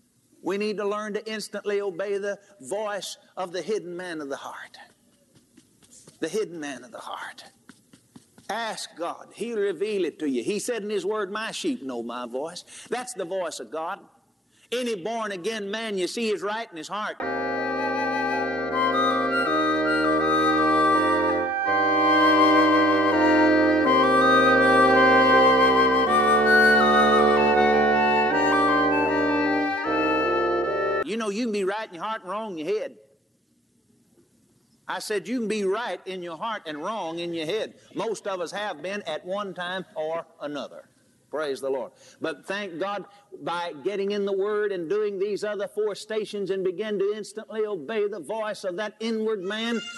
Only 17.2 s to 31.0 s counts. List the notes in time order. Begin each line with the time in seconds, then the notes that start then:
17.21 D#2 C4 G4 F5 G#5
17.57 D#5
17.95 C5
18.32 F5
18.71 C4 G4 C6
18.93 D#6
19.11 D6
19.29 F6
19.45 D#2 D#4 G4 D#5 D#6
19.84 F6
20.04 D6
20.19 D#4 G4 G5 D#6
20.58 D6
20.94 F2 A#5
21.30 G5
21.65 G2 D#4 G4 C6
23.12 F2 D#4 G4 F5 A#5
23.49 D#5
23.85 D#2 C4 G4 G5 C6
24.03 D6
24.21 D#6
24.58 D6
24.95 C6
25.33 C2
26.06 D2 A3 F#4 F#5 D6
26.44 F#6
26.80 D#6
27.18 D6
27.37 A5
27.55 A3 F#4 F#5
27.73 G5
27.92 A5
28.30 D#2 D4 G4 G5 A#5
28.52 D6
28.68 C6
28.90 A5
29.06 D4 G4 D#5 A#5
29.29 A5
29.46 G5
29.77 A#5
29.84 C2 D#4 A4 F5 A5
30.24 F4 D#5
30.64 D2 G4 A4 D5 D#5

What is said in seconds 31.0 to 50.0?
You know, you can be right in your heart and wrong in your head. I said, you can be right in your heart and wrong in your head. Most of us have been at one time or another. Praise the Lord. But thank God by getting in the Word and doing these other four stations and begin to instantly obey the voice of that inward man,